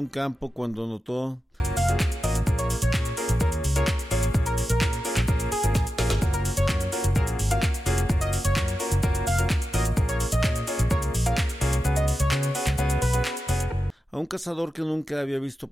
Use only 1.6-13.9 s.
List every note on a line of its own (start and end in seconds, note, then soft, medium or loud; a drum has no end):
1.60 1.71 F#1 loud
1.60 1.73 A#3 medium
1.60 1.73 C#4 medium
1.60 1.73 F4 medium
1.60 1.73 F#4 medium
1.60 1.73 A#4 loud
1.65 closed hi-hat medium
1.65 shaker medium
1.77 1.94 F1 loud
1.77 1.93 F5 medium
1.77 open hi-hat medium
1.77 shaker medium
1.88 2.08 A#3 medium
1.88 2.08 C#4 medium
1.88 2.08 F4 medium
1.88 2.09 F#4 medium
1.88 2.09 G#4 medium
1.88 closed hi-hat medium
1.88 shaker medium
2.00 kick loud
2.00 clap loud
2.00 shaker medium
2.12 closed hi-hat soft
2.12 shaker medium
2.23 2.41 A1 loud
2.23 2.37 A#3 medium
2.23 2.37 C#4 medium
2.23 2.37 F4 medium
2.23 2.37 F#4 medium
2.23 2.37 A#4 medium
2.23 2.32 D#5 medium
2.23 open hi-hat medium
2.23 shaker medium
2.35 closed hi-hat medium
2.35 shaker medium
2.47 2.73 A#1 loud
2.47 2.74 A#3 medium
2.47 2.74 C#4 medium
2.47 2.74 F4 medium
2.47 2.74 G#4 medium
2.47 2.74 A#4 medium
2.47 kick loud
2.47 shaker medium
2.59 2.67 C#5 medium
2.59 closed hi-hat medium
2.59 shaker medium
2.70 open hi-hat medium
2.70 shaker medium
2.82 2.91 A#1 loud
2.82 3.15 C#5 medium
2.82 closed hi-hat medium
2.82 shaker medium
2.94 3.11 A#2 loud
2.94 3.07 A#3 medium
2.94 3.07 C#4 medium
2.94 3.07 F4 medium
2.94 3.07 G#4 medium
2.94 3.07 C#5 medium
2.94 kick loud
2.94 clap loud
2.94 shaker medium
3.05 closed hi-hat medium
3.05 shaker medium
3.17 3.30 A#3 medium
3.17 3.31 C#4 medium
3.17 3.31 F4 medium
3.17 3.31 G#4 medium
3.17 3.31 A#4 medium
3.17 open hi-hat medium
3.17 shaker medium
3.29 3.38 A#1 loud
3.29 closed hi-hat medium
3.29 shaker medium
3.40 3.58 D#2 loud
3.40 3.61 A#3 medium
3.40 3.61 C#4 medium
3.40 3.61 F4 medium
3.40 3.61 G#4 medium
3.40 3.49 A#4 medium
3.40 3.61 C#5 medium
3.40 kick loud
3.40 shaker medium
3.52 closed hi-hat medium
3.52 shaker medium
3.64 3.81 C#2 loud
3.64 open hi-hat medium
3.64 shaker medium
3.76 3.96 A#3 medium
3.76 3.96 C#4 medium
3.76 3.96 F4 medium
3.76 3.96 G#4 medium
3.76 3.96 A#4 medium
3.76 3.92 C#5 medium
3.76 closed hi-hat medium
3.76 shaker medium
3.87 kick loud
3.87 clap loud
3.87 shaker medium
3.99 closed hi-hat soft
3.99 shaker soft
4.11 4.28 A1 medium
4.11 4.24 A#3 loud
4.11 4.24 C#4 medium
4.11 4.24 F4 medium
4.11 4.24 G#4 medium
4.11 4.24 C#5 loud
4.11 open hi-hat medium
4.11 shaker medium
4.23 closed hi-hat medium
4.23 shaker medium
4.34 4.60 A#1 loud
4.34 4.61 A#3 medium
4.34 4.61 C#4 medium
4.34 4.61 F4 medium
4.34 4.61 G#4 medium
4.34 4.61 C#5 medium
4.34 kick loud
4.34 shaker medium
4.46 4.54 A#4 medium
4.46 closed hi-hat medium
4.46 shaker medium
4.58 open hi-hat medium
4.58 shaker medium
4.70 4.83 A#1 loud
4.70 5.03 A#4 medium
4.70 closed hi-hat medium
4.70 shaker medium
4.81 4.99 A#2 loud
4.81 4.95 A#3 medium
4.81 4.95 C#4 medium
4.81 4.95 F4 medium
4.81 4.95 G#4 medium
4.81 4.95 A#4 medium
4.81 kick loud
4.81 clap loud
4.81 shaker medium
4.93 closed hi-hat medium
4.93 shaker medium
5.05 5.18 A#3 medium
5.05 5.18 C#4 medium
5.05 5.18 F4 medium
5.05 5.18 G#4 medium
5.05 5.18 A#4 medium
5.05 open hi-hat medium
5.05 shaker medium
5.17 5.25 A#1 medium
5.17 clap medium
5.17 closed hi-hat medium
5.17 shaker medium
5.28 5.45 A#1 loud
5.28 5.48 A#3 medium
5.28 5.48 C#4 medium
5.28 5.48 F4 medium
5.28 5.48 G#4 medium
5.28 5.48 A#4 loud
5.28 kick loud
5.28 shaker medium
5.40 closed hi-hat medium
5.40 shaker medium
5.52 5.85 G#4 medium
5.52 open hi-hat medium
5.52 shaker medium
5.63 5.72 G#1 medium
5.63 5.83 A#3 medium
5.63 5.83 C#4 medium
5.63 5.83 F4 medium
5.63 5.83 G#4 medium
5.63 5.84 A#4 medium
5.63 closed hi-hat medium
5.63 shaker medium
5.75 5.84 A#1 medium
5.75 kick loud
5.75 snare medium
5.75 shaker medium
5.87 closed hi-hat medium
5.87 shaker medium
5.98 6.07 A#1 loud
5.98 6.12 A#3 medium
5.98 6.12 C#4 medium
5.98 6.12 F4 medium
5.98 6.12 G#4 medium
5.98 6.12 A#4 loud
5.98 snare loud
5.98 open hi-hat medium
5.98 shaker medium
6.10 6.19 G#1 medium
6.10 snare loud
6.10 closed hi-hat medium
6.10 shaker medium
6.22 6.48 F#1 loud
6.22 6.49 A#3 medium
6.22 6.49 C#4 medium
6.22 6.49 F4 medium
6.22 6.49 F#4 medium
6.22 6.49 A#4 medium
6.22 kick loud
6.22 shaker medium
6.34 6.42 A#4 medium
6.34 closed hi-hat medium
6.34 shaker medium
6.45 open hi-hat medium
6.45 shaker medium
6.57 6.66 F#1 medium
6.57 6.90 C#5 medium
6.57 closed hi-hat medium
6.57 shaker medium
6.69 6.86 F#2 loud
6.69 6.82 A#3 medium
6.69 6.82 C#4 medium
6.69 6.82 F4 medium
6.69 6.82 F#4 medium
6.69 6.82 A#4 medium
6.69 kick loud
6.69 clap loud
6.69 shaker medium
6.81 closed hi-hat medium
6.81 shaker medium
6.92 7.06 A#3 medium
6.92 7.06 C#4 medium
6.92 7.06 F4 medium
6.92 7.06 F#4 medium
6.92 7.06 A#4 medium
6.92 open hi-hat medium
6.92 shaker medium
7.04 7.13 F#1 medium
7.04 closed hi-hat medium
7.04 shaker medium
7.16 7.33 A#1 loud
7.16 7.36 A#3 medium
7.16 7.36 C#4 medium
7.16 7.36 F4 medium
7.16 7.36 F#4 medium
7.16 7.36 G#4 medium
7.16 7.24 A#4 medium
7.16 kick loud
7.16 shaker medium
7.27 closed hi-hat medium
7.27 shaker medium
7.39 7.56 G#1 medium
7.39 open hi-hat medium
7.39 shaker medium
7.51 7.71 A#3 medium
7.51 7.71 C#4 medium
7.51 7.71 F4 medium
7.51 7.71 F#4 medium
7.51 7.71 A#4 medium
7.51 7.67 F5 medium
7.51 closed hi-hat medium
7.51 shaker medium
7.63 kick loud
7.63 clap loud
7.63 shaker medium
7.74 closed hi-hat soft
7.74 shaker medium
7.86 8.03 F1 medium
7.86 7.99 A#3 medium
7.86 7.99 C#4 medium
7.86 7.99 F4 medium
7.86 7.99 F#4 medium
7.86 7.99 G#4 loud
7.86 open hi-hat medium
7.86 shaker medium
7.98 closed hi-hat medium
7.98 shaker medium
8.09 8.35 F#1 loud
8.09 8.36 A#3 medium
8.09 8.36 C#4 medium
8.09 8.36 F4 medium
8.09 8.36 F#4 medium
8.09 8.36 A#4 medium
8.09 kick loud
8.09 shaker medium
8.21 8.29 D#5 medium
8.21 closed hi-hat medium
8.21 shaker medium
8.33 open hi-hat medium
8.33 shaker medium
8.45 8.53 F#1 loud
8.45 8.78 C#5 medium
8.45 closed hi-hat medium
8.45 shaker medium
8.56 8.74 F#2 loud
8.56 8.70 A#3 medium
8.56 8.70 C#4 medium
8.56 8.70 F4 medium
8.56 8.70 F#4 medium
8.56 8.70 A#4 medium
8.56 kick loud
8.56 clap loud
8.56 shaker medium
8.68 closed hi-hat medium
8.68 shaker medium
8.80 8.93 A#3 medium
8.80 8.93 C#4 medium
8.80 8.93 F4 medium
8.80 8.93 F#4 medium
8.80 8.93 A#4 medium
8.80 open hi-hat medium
8.80 shaker medium
8.91 9.00 F#1 loud
8.91 closed hi-hat medium
8.91 shaker medium
9.03 9.21 F#1 loud
9.03 9.23 A#3 loud
9.03 9.23 C#4 medium
9.03 9.23 F4 medium
9.03 9.23 F#4 medium
9.03 9.23 A#4 loud
9.03 kick loud
9.03 shaker medium
9.15 closed hi-hat medium
9.15 shaker medium
9.27 9.44 F1 loud
9.27 9.43 F5 medium
9.27 open hi-hat medium
9.27 shaker medium
9.38 9.58 A#3 medium
9.38 9.58 C#4 medium
9.38 9.58 F4 medium
9.38 9.58 F#4 medium
9.38 9.59 A#4 medium
9.38 closed hi-hat medium
9.38 shaker medium
9.50 kick loud
9.50 clap loud
9.50 shaker medium
9.62 closed hi-hat soft
9.62 shaker medium
9.73 9.91 A1 loud
9.73 9.87 A#3 medium
9.73 9.87 C#4 medium
9.73 9.87 F4 medium
9.73 9.87 F#4 medium
9.73 9.87 A#4 medium
9.73 9.82 D#5 medium
9.73 open hi-hat medium
9.73 shaker medium
9.85 closed hi-hat medium
9.85 shaker medium
9.97 10.23 A#1 loud
9.97 10.24 A#3 medium
9.97 10.24 C#4 medium
9.97 10.24 F4 medium
9.97 10.24 G#4 medium
9.97 10.24 A#4 medium
9.97 kick loud
9.97 shaker medium
10.09 10.17 C#5 medium
10.09 closed hi-hat medium
10.09 shaker medium
10.20 open hi-hat medium
10.20 shaker medium
10.32 10.41 A#1 loud
10.32 10.65 D#5 medium
10.32 closed hi-hat medium
10.32 shaker medium
10.44 10.61 A#2 medium
10.44 10.57 A#3 medium
10.44 10.57 C#4 medium
10.44 10.57 F4 medium
10.44 10.57 G#4 medium
10.44 10.57 C#5 medium
10.44 kick loud
10.44 clap loud
10.44 shaker medium
10.56 closed hi-hat medium
10.56 shaker medium
10.67 10.81 A#3 medium
10.67 10.81 C#4 medium
10.67 10.81 F4 medium
10.67 10.81 G#4 medium
10.67 10.81 C#5 medium
10.67 open hi-hat medium
10.67 shaker medium
10.79 10.88 A#1 loud
10.79 closed hi-hat medium
10.79 shaker medium
10.90 11.11 A#3 medium
10.90 11.11 C#4 medium
10.90 11.11 F4 medium
10.90 11.11 G#4 medium
10.90 11.11 A#4 medium
10.90 10.99 C#5 medium
10.90 kick loud
10.90 shaker medium
11.02 closed hi-hat medium
11.02 shaker medium
11.14 11.31 A#1 medium
11.14 open hi-hat medium
11.14 shaker medium
11.26 11.46 A#3 medium
11.26 11.46 C#4 medium
11.26 11.46 F4 medium
11.26 11.46 G#4 medium
11.26 11.46 A#4 medium
11.26 11.42 F5 medium
11.26 closed hi-hat medium
11.26 shaker medium
11.38 kick loud
11.38 clap loud
11.38 shaker medium
11.49 closed hi-hat soft
11.49 shaker medium
11.61 11.78 C2 loud
11.61 11.74 A#3 medium
11.61 11.74 C#4 medium
11.61 11.74 F4 medium
11.61 11.74 G#4 medium
11.61 11.75 C#5 loud
11.61 open hi-hat medium
11.61 shaker medium
11.73 closed hi-hat medium
11.73 shaker medium
11.84 12.10 C#2 loud
11.84 12.11 B3 medium
11.84 12.11 C#4 medium
11.84 12.11 F#4 medium
11.84 12.11 G#4 medium
11.84 12.11 B4 medium
11.84 shaker medium
11.96 12.04 D#5 medium
11.96 closed hi-hat medium
11.96 shaker medium
12.08 open hi-hat medium
12.08 shaker medium
12.20 12.28 C#2 medium
12.20 12.53 C#5 medium
12.20 closed hi-hat medium
12.20 shaker medium
12.31 12.49 C#3 loud
12.31 12.45 B3 medium
12.31 12.45 C#4 medium
12.31 12.45 F#4 medium
12.31 12.45 G#4 medium
12.31 12.45 B4 medium
12.31 clap loud
12.31 shaker medium
12.43 closed hi-hat medium
12.43 shaker medium
12.55 12.68 B3 medium
12.55 12.68 C#4 medium
12.55 12.68 F#4 medium
12.55 12.68 G#4 medium
12.55 12.68 B4 medium
12.55 open hi-hat medium
12.55 shaker medium
12.67 12.75 C#2 medium
12.67 clap medium
12.67 closed hi-hat medium
12.67 shaker medium
12.78 12.95 C#2 loud
12.78 12.98 B3 loud
12.78 12.98 C#4 medium
12.78 12.98 F#4 medium
12.78 12.98 G#4 medium
12.78 12.98 B4 loud
12.78 shaker medium
12.90 closed hi-hat medium
12.90 shaker medium
13.02 13.19 B1 loud
13.02 13.35 B4 medium
13.02 open hi-hat medium
13.02 shaker medium
13.13 13.33 B3 medium
13.13 13.33 C#4 medium
13.13 13.33 F#4 medium
13.13 13.33 G#4 medium
13.13 13.34 B4 medium
13.13 closed hi-hat medium
13.13 shaker medium
13.25 clap loud
13.25 shaker medium
13.37 closed hi-hat soft
13.37 shaker medium
13.48 13.66 F1 medium
13.48 13.62 B3 medium
13.48 13.62 C#4 medium
13.48 13.62 F#4 medium
13.48 13.62 G#4 medium
13.48 13.62 B4 loud
13.48 open hi-hat medium
13.48 shaker medium
13.60 closed hi-hat medium
13.60 shaker medium
13.70 13.90 F#1 medium
13.70 13.90 C#4 medium
13.70 13.90 F4 medium
13.70 13.90 F#4 medium
13.70 13.90 A#4 medium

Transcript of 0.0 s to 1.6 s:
un campo cuando notó